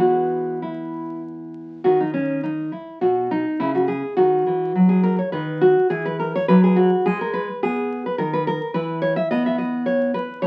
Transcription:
Already playing: E3 G#3
0.00 B3 F#4
0.62 E4
1.84 D#3 F#4
2.01 D#4
2.14 C#4
2.43 D#4
2.72 E4
3.01 B2 F#4
3.31 D#4
3.60 C#3 E4
3.75 F#4
3.88 G#4
4.17 D#3 F#4
4.47 E3
4.75 F#3
4.89 G#4
5.03 A#4
5.19 C#5
5.32 D#3 B4
5.61 F#4
5.90 E3 G#4
6.05 B4
6.19 A#4
6.35 C#5
6.48 F#3 B4
6.64 G#4
6.76 F#4
7.06 G#3 G#4
7.21 A#4
7.34 B4
7.63 B3 G#4
8.06 B4
8.18 D#3 A#4
8.33 B4
8.47 A#4
8.74 E3 E4 B4
9.02 C#5
9.16 E5
9.31 B3 D#5
9.46 E5
9.58 D#5
9.86 C#5
10.14 B4
10.42 A3 C#5

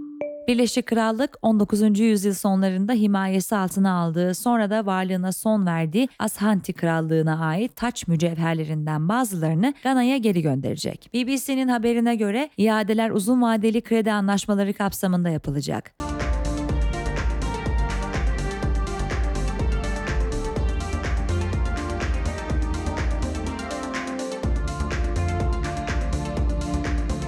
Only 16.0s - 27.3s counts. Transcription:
Already playing: D2 D3 F3 A3 D4 F4
16.09 D4 D5, closed hi-hat
16.21 F2 F4 F5, kick, clap, closed hi-hat
16.33 C4 C5, closed hi-hat
16.45 A1 D4 D5, open hi-hat
16.57 A4 A5, closed hi-hat
16.69 G1 G3 D4 G4 A#4 D5, kick, closed hi-hat
16.82 D4 D5, closed hi-hat
16.93 F4 F5, open hi-hat
17.06 G1 D4 D5, closed hi-hat
17.17 F4 F5, kick, clap, closed hi-hat
17.30 D4 D5, closed hi-hat
17.42 A1 C4 A#4 C5, open hi-hat
17.54 A4 A5, closed hi-hat
17.66 A#4 A#5, kick, closed hi-hat
17.78 G1 F5 F6, closed hi-hat
17.90 D4 D5, clap, open hi-hat
18.03 D4 D5, closed hi-hat
18.14 G1 F4 G4 F5, kick, clap, closed hi-hat
18.27 C4 C5, closed hi-hat
18.38 G1 D4 D5, open hi-hat
18.51 A4 A5, closed hi-hat
18.63 G1 D4 D5, kick, closed hi-hat
18.75 D4 D5, closed hi-hat
18.87 F4 F5, open hi-hat
18.99 G1 D4 D5, closed hi-hat
19.11 F4 F5, kick, clap, closed hi-hat
19.24 D4 D5, closed hi-hat
19.35 G1 C4 C5, open hi-hat
19.48 A4 A5, closed hi-hat
19.59 A4 A#4 A#5, kick, closed hi-hat
19.72 G1 F5 F6, closed hi-hat
19.84 D4 D5, open hi-hat
19.96 D4 D5, closed hi-hat
20.08 G1 F4 F5, kick, clap, closed hi-hat
20.20 C4 C5, closed hi-hat
20.32 D1 D4 D5, open hi-hat
20.45 A4 A5, closed hi-hat
20.56 D#2 D4 G4 D5, kick, closed hi-hat
20.69 D4 D5, closed hi-hat
20.80 F4 F5, open hi-hat
20.93 D#2 D4 D5, closed hi-hat
21.05 F4 F5, kick, clap, closed hi-hat
21.17 D4 D5, closed hi-hat
21.29 F2 C4 F4 C5, open hi-hat
21.41 A4 A5, closed hi-hat
21.53 A#4 A#5, kick, closed hi-hat
21.65 D#2 F5 F6, closed hi-hat
21.77 D4 D5, clap, open hi-hat
21.90 D4 D5, closed hi-hat
22.01 D#2 D#4 F4 F5, kick, clap, closed hi-hat
22.14 C4 C5, closed hi-hat
22.25 D#2 D4 D5, open hi-hat
22.38 A4 A5, closed hi-hat
22.50 D#2 A3 D4 D5, kick, closed hi-hat
22.62 D4 D5, closed hi-hat
22.74 F4 F5, open hi-hat
22.86 D#2 D4 D5, closed hi-hat
22.98 F4 F5, kick, clap, closed hi-hat
23.11 D4 D5, closed hi-hat
23.22 D#2 C4 C5, open hi-hat
23.35 A4 A5, closed hi-hat
23.46 C4 A#4 A#5, closed hi-hat
23.59 F5 F6, closed hi-hat
23.71 D4 D5, open hi-hat
23.83 D4 D5, closed hi-hat
23.95 F4 F5, clap, closed hi-hat
24.07 C4 C5, closed hi-hat
24.19 D4 D5, open hi-hat
24.32 A4 A5, closed hi-hat
24.43 D2 D3 F3 A3 D4 F4 D5, kick, closed hi-hat
24.56 D4 D5, closed hi-hat
24.68 F4 F5, open hi-hat
24.80 D2 D4 D5, closed hi-hat
24.92 F4 F5, kick, clap, closed hi-hat
25.04 D4 D5, closed hi-hat
25.16 F2 C4 F4 C5, open hi-hat
25.28 A4 A5, closed hi-hat
25.40 A4 A5, kick, closed hi-hat
25.53 D2 F5 F6, closed hi-hat
25.64 D4 D5, clap, open hi-hat
25.77 D4 D5, closed hi-hat
25.88 D2 D4 F4 F5, kick, clap, closed hi-hat
26.01 C4 C5, closed hi-hat
26.13 D2 D4 D5, open hi-hat
26.25 A4 A5, closed hi-hat
26.37 D2 D4 D5, kick, closed hi-hat
26.49 D4 D5, closed hi-hat
26.61 F4 F5, open hi-hat
26.74 D2 D4 D5, closed hi-hat
26.85 F4 F5, kick, clap, closed hi-hat
26.98 D4 D5, closed hi-hat
27.09 D2 C4 C5, open hi-hat
27.22 A4 A5, closed hi-hat

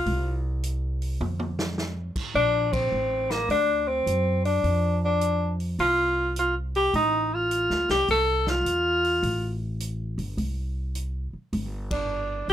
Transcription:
Already playing: F4
0.06 C2, open hi-hat
0.63 closed hi-hat
1.02 open hi-hat
1.21 F2, high tom
1.40 high tom
1.59 snare
1.78 snare
2.16 muted upright bass stroke, kick, crash
2.34 A#1 D4
2.73 C4, kick, ride
2.92 A1
3.30 A#3, snare, open hi-hat
3.49 D2 D4, open hi-hat
3.88 C4
4.06 F#2, closed hi-hat
4.45 D4, open hi-hat
4.64 F2, open hi-hat
5.05 D4
5.21 closed hi-hat
5.60 open hi-hat
5.79 C2 F4, open hi-hat
6.36 F4, closed hi-hat
6.75 G4, open hi-hat
6.94 A1 D#4, open hi-hat
7.34 F4
7.51 closed hi-hat
7.70 D2, snare
7.89 C2 G4, snare, open hi-hat
8.08 C2 A4, open hi-hat
8.47 F4, snare
8.65 E2, closed hi-hat
9.04 open hi-hat
9.23 A1, open hi-hat
9.80 closed hi-hat
10.18 G1, open hi-hat
10.37 C2, open hi-hat
10.95 closed hi-hat
11.33 muted upright bass stroke
11.53 G1, open hi-hat
11.91 D4, kick, ride
12.48 F1, open hi-hat

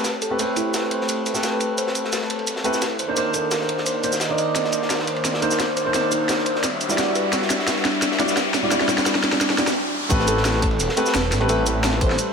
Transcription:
Already playing: A3 C4 G4 B4, riser
0.04 A5, snare, closed hi-hat, ride, shaker
0.22 A4, closed hi-hat, ride, shaker
0.30 A3 C4 G4 B4
0.39 A3 C4 G4 B4, closed hi-hat, ride, shaker
0.56 A3 C4 E4 G4 B4, closed hi-hat, ride, shaker
0.74 snare, closed hi-hat, ride, shaker
0.84 snare
0.91 C5, closed hi-hat, ride
1.01 snare
1.09 A4, closed hi-hat, ride, shaker
1.26 A4, closed hi-hat, ride, shaker
1.34 A3 C4 G4 B4, snare, shaker
1.43 B4, snare, closed hi-hat, ride, shaker
1.60 closed hi-hat, ride, shaker
1.78 C5, closed hi-hat, ride, shaker
1.87 snare
1.95 closed hi-hat, ride, shaker
2.05 snare
2.13 A5, snare, closed hi-hat, ride, shaker
2.21 snare
2.30 A4, closed hi-hat, ride
2.39 ride
2.47 closed hi-hat, ride, shaker
2.56 snare
2.64 A3 C4 E4 G4 B4, closed hi-hat, ride, shaker
2.74 snare, shaker
2.82 snare, closed hi-hat, ride, shaker
2.99 D#3 A#3 C5 D5, closed hi-hat, ride, shaker
3.08 A#3 D4 D#4 C5
3.16 A#3 D4 D#4 C5, closed hi-hat, ride, shaker
3.33 A#3 D4 D#4 A4 C5, closed hi-hat, ride, shaker
3.51 A#4, snare, closed hi-hat, ride, shaker
3.61 snare
3.69 closed hi-hat, ride
3.78 snare
3.86 C5, closed hi-hat, ride, shaker
4.03 A#3 D4 D#4 C5, closed hi-hat, ride, shaker
4.12 snare, shaker
4.20 D#5, snare, closed hi-hat, ride, shaker
4.28 A#3 D4 D#4 D5
4.38 D#5, closed hi-hat, ride, shaker
4.55 snare, closed hi-hat, ride, shaker
4.64 snare
4.72 D#4, closed hi-hat, ride, shaker
4.82 snare
4.90 snare, closed hi-hat, ride, shaker
4.99 snare
5.07 C5, closed hi-hat, ride
5.16 ride
5.24 snare, closed hi-hat, ride, shaker
5.34 snare
5.42 A#3 D4 D#4 C5, closed hi-hat, ride, shaker
5.51 snare, shaker
5.60 snare, closed hi-hat, ride, shaker
5.77 C5, closed hi-hat, ride, shaker
5.85 A#3 D4 D#4 C5
5.94 A#3 D4 D#4 C5, snare, closed hi-hat, ride, shaker
6.11 A#3 D4 D#4 C5, closed hi-hat, ride, shaker
6.29 snare, closed hi-hat, ride, shaker
6.38 snare
6.46 C5, closed hi-hat, ride
6.56 snare
6.63 G3 F#4 E5, snare, closed hi-hat, ride, shaker
6.81 D4, closed hi-hat, ride, shaker
6.89 G3 E4 F#4 D5, snare, shaker
6.98 snare, closed hi-hat, ride, shaker
7.15 B4, closed hi-hat, ride, shaker
7.32 snare, closed hi-hat, ride, shaker
7.42 snare
7.50 D4, snare, closed hi-hat, ride, shaker
7.59 snare
7.67 snare, closed hi-hat, ride, shaker
7.76 snare
7.85 D4, snare, closed hi-hat, ride
7.94 ride
8.02 snare, closed hi-hat, ride, shaker
8.12 snare
8.19 G3 D4 E4 F#4 D5, snare, closed hi-hat, ride, shaker
8.28 snare, shaker
8.36 snare, closed hi-hat, ride, shaker
8.54 D4, snare, closed hi-hat, ride, shaker
8.62 G3 E4 F#4 D5
8.71 G3 D4 E4 F#4 D5, snare, closed hi-hat, ride, shaker
8.80 snare
8.88 G3 D4 E4 F#4 D5, snare, closed hi-hat, ride, shaker
8.98 snare, shaker
9.06 D4, snare, closed hi-hat, ride, shaker
9.15 snare
9.24 D4, snare, closed hi-hat, ride
9.32 snare
9.41 D4, snare, closed hi-hat, ride, shaker
9.50 snare
9.58 G3 D4 E4 F#4 D5, snare, closed hi-hat, ride, shaker
9.67 snare, shaker
10.09 A1 G3 A3 C4 G4 B4, kick, closed hi-hat, ride, shaker
10.20 snare
10.28 A4, closed hi-hat, ride, shaker
10.37 snare
10.45 snare, closed hi-hat, ride, shaker
10.54 snare
10.62 A4, kick, open hi-hat, ride
10.71 ride
10.80 E1, closed hi-hat, ride, shaker
10.89 snare
10.96 A3 C4 G4 B4, closed hi-hat, ride, shaker
11.06 snare, shaker
11.14 E1 A4, snare, closed hi-hat, ride, shaker
11.32 A1, snare, open hi-hat, ride, shaker
11.40 A3 C4 G4 B4, snare
11.48 A1 A3 C4 G4 B4 E5, closed hi-hat, ride, shaker
11.65 A3 C4 G4 B4, closed hi-hat, ride, shaker
11.84 A4, snare, closed hi-hat, ride, shaker
11.92 snare
12.01 C5, kick, open hi-hat, ride
12.10 snare
12.18 closed hi-hat, ride, shaker

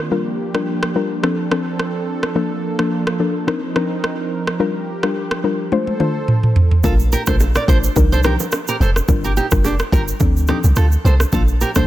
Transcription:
Already playing: D#3 A#3 C4 D4
0.11 F3 G3 D4 F4 G4 A#4
0.54 G3 D4 F4 A#4, cross-stick
0.83 cross-stick
0.95 G3 D4 F4 A#4
1.23 F3 C4 D4 A4, cross-stick
1.51 F3 C4 D4 A4, cross-stick
1.80 cross-stick
2.23 cross-stick
2.35 F3 A#3 D4 A4
2.79 F3 A#3 D4 A4, cross-stick
3.07 cross-stick
3.19 F3 A#3 D4 A4
3.47 F3 C4 D4 D#4 A#4, cross-stick
3.76 F3 C4 D4 D#4 A#4, cross-stick
4.04 cross-stick
4.47 cross-stick
4.60 G3 D4 F4 G4 A#4
5.03 G3 D4 F4 A#4, cross-stick
5.31 cross-stick
5.44 G3 D4 F4 A#4
5.72 A3 D4 F4 A4 C5, high tom
5.87 high tom
6.00 A3 D4 F4 C5, mid tom
6.28 mid tom
6.43 mid tom
6.56 floor tom
6.71 floor tom
6.84 A#1 A3 D4 F4 A4 A#4, kick, low conga, shaker
7.00 shaker
7.12 G4 A#4, shaker
7.27 A#1 A3 D4 F4 A4 A#4 C5, kick, cross-stick, shaker
7.40 high bongo, shaker
7.55 A#4 D5, cross-stick, shaker
7.68 A1 A3 D4 F4 A4 A#4 C5, kick, shaker
7.84 shaker
7.96 C2 F3 D4 D#4 A#4, kick, high bongo, low conga, shaker
8.12 A4 C5, shaker
8.23 F3 D4 D#4 G4 A#4, cross-stick, low conga, shaker
8.40 low bongo, shaker
8.52 cross-stick, high bongo, shaker
8.68 G4 A#4, shaker
8.80 F1 A4 C5, low bongo, shaker
8.96 cross-stick, high bongo, shaker
9.08 G1 G3 D4 F4 A#4, kick, low conga, shaker
9.24 G4 A#4, shaker
9.37 D#4 G4, shaker
9.51 F1 G3 D4 F4 A#4, kick, cross-stick, shaker
9.64 D4 G4, high bongo, shaker
9.79 cross-stick, shaker
9.92 G1 G3 D4 F4 G4 A#4, kick, shaker
10.08 shaker
10.20 D2 F3 C4 D4 A4, kick, high bongo, low conga, shaker
10.37 shaker
10.47 F3 C4 D4 D#4 G4 A4, cross-stick, low conga, shaker
10.64 C2, low bongo, shaker
10.76 D2 F4 A4, cross-stick, high bongo, shaker
10.92 shaker
11.05 C2 A4 C5, low bongo, shaker
11.20 cross-stick, high bongo, shaker
11.33 A#1 F3 A#3 D4 F4 A4, kick, low conga, shaker
11.48 shaker
11.61 G4 A#4, shaker
11.75 A#1 F3 A#3 D4 A4 C5, kick, cross-stick, shaker

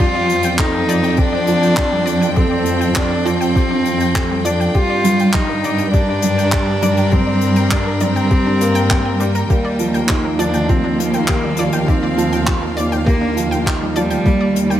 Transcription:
Already playing: C4 D5 G5
0.00 F2 F3 F4 G4
0.15 D5
0.30 closed hi-hat
0.43 G5, closed hi-hat
0.58 A3 D#4 G4, kick, clap
0.74 A4
0.87 F3 A4 D5, closed hi-hat
1.03 G5, closed hi-hat
1.17 C4 D4 G4, kick, closed hi-hat
1.33 D4
1.47 F3, closed hi-hat
1.62 G5, closed hi-hat
1.77 G4, kick, clap
1.92 G3
2.06 D5, closed hi-hat
2.21 G5, closed hi-hat
2.36 A3 C4 G4, kick, closed hi-hat
2.51 D5
2.66 F3, closed hi-hat
2.81 G5, closed hi-hat
2.95 C4 D4 G4, kick, clap
3.11 A4
3.25 F3 C4 D5, closed hi-hat
3.41 G5, closed hi-hat
3.55 F3 G4, kick, closed hi-hat
3.71 D4
3.85 closed hi-hat
4.00 G5, closed hi-hat
4.14 A3 G4, kick, clap
4.31 G3
4.44 F3 D4 D5, closed hi-hat
4.60 G5, closed hi-hat
4.74 G2 G3 F4 G4, kick, closed hi-hat
4.90 D5
5.00 D5
5.04 G3, closed hi-hat
5.19 G5, closed hi-hat
5.33 G3 D#4 G4, kick, clap, closed hi-hat
5.49 A#4
5.59 A#4
5.64 D5, closed hi-hat
5.78 G5, closed hi-hat
5.93 D4 G4, kick, closed hi-hat
6.09 D4
6.22 G3, closed hi-hat
6.38 G5, closed hi-hat
6.52 G4, kick, clap
6.68 G3
6.82 G3 D5, closed hi-hat
6.97 G5, closed hi-hat
7.11 G3 C4 G4, kick, closed hi-hat
7.27 D5
7.41 closed hi-hat
7.56 G5, closed hi-hat
7.71 D4 G4, kick, clap
7.86 A#4
8.00 G3 C4 D5, closed hi-hat
8.16 G5, closed hi-hat
8.31 G4, kick, closed hi-hat
8.46 D4
8.61 A#3, closed hi-hat
8.75 G5, closed hi-hat
8.90 G4 G5, kick, clap
9.05 G5
9.20 G3 G4, closed hi-hat
9.35 A#4, closed hi-hat
9.50 D#2 D#3 G3 A#3 G4, kick, closed hi-hat
9.65 D5
9.79 F3 F4, closed hi-hat
9.94 A#3 G5, closed hi-hat
10.09 D#4 G4, kick, clap
10.24 A#4
10.39 F3 D4 D5 F5, closed hi-hat
10.53 G5, closed hi-hat
10.68 F3 C4 G4, kick, closed hi-hat
10.84 D4
10.99 A#3, closed hi-hat
11.13 G5, closed hi-hat
11.28 A#3 G4, kick, clap
11.44 G3
11.57 F3 D5, closed hi-hat
11.72 G5, closed hi-hat
11.88 C4 D#4 G4, kick, closed hi-hat
12.03 D5
12.18 F3, closed hi-hat
12.32 G5, closed hi-hat
12.47 F3 G4, kick, clap
12.62 A#4
12.77 D5, closed hi-hat
12.92 G5, closed hi-hat
13.05 A#3 G4, kick, closed hi-hat
13.21 D4
13.36 F3, closed hi-hat
13.51 G5, closed hi-hat
13.66 D#4 G4, kick, clap, closed hi-hat
13.81 G3
13.95 F3 G3 D5, closed hi-hat
14.10 G5, closed hi-hat
14.26 D#2 G3 G4, kick, closed hi-hat
14.41 D5
14.56 closed hi-hat
14.67 G3 G5, closed hi-hat

